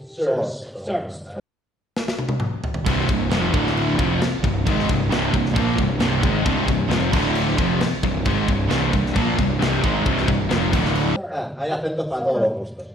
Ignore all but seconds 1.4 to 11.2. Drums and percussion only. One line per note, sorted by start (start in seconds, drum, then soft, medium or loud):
1.96 snare medium
2.08 snare medium
2.19 high tom medium
2.29 high tom medium
2.40 mid tom medium
2.64 floor tom medium
2.74 floor tom loud
2.86 kick loud
2.86 crash medium
3.09 kick loud
3.09 crash medium
3.31 snare loud
3.31 crash medium
3.54 kick loud
3.54 crash medium
3.67 snare soft
3.77 crash medium
3.99 kick loud
3.99 crash medium
4.21 snare loud
4.21 crash medium
4.44 kick medium
4.44 crash medium
4.67 kick loud
4.67 crash medium
4.79 snare soft
4.89 kick loud
4.89 crash medium
5.12 snare loud
5.12 crash medium
5.34 kick medium
5.34 crash medium
5.45 snare soft
5.56 kick loud
5.56 crash medium
5.78 kick medium
5.78 crash medium
6.00 snare loud
6.00 crash medium
6.23 kick loud
6.23 crash medium
6.46 kick loud
6.46 crash medium
6.68 kick loud
6.68 crash medium
6.91 snare loud
6.91 crash medium
7.13 kick loud
7.13 crash loud
7.35 crash medium
7.58 kick loud
7.58 crash medium
7.81 snare loud
7.81 crash medium
8.03 kick loud
8.03 crash medium
8.25 kick loud
8.25 crash medium
8.48 kick loud
8.48 crash medium
8.70 snare loud
8.70 crash medium
8.93 kick medium
8.93 crash medium
9.06 snare soft
9.16 kick loud
9.16 crash medium
9.39 kick medium
9.39 crash medium
9.62 snare loud
9.62 crash medium
9.84 kick medium
9.84 crash medium
10.06 kick loud
10.06 crash medium
10.17 snare soft
10.28 kick medium
10.28 crash medium
10.50 snare loud
10.50 crash medium
10.73 kick loud
10.73 crash loud
10.85 snare soft
10.95 crash medium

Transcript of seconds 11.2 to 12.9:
Ah, hay acentos para todos los gustos.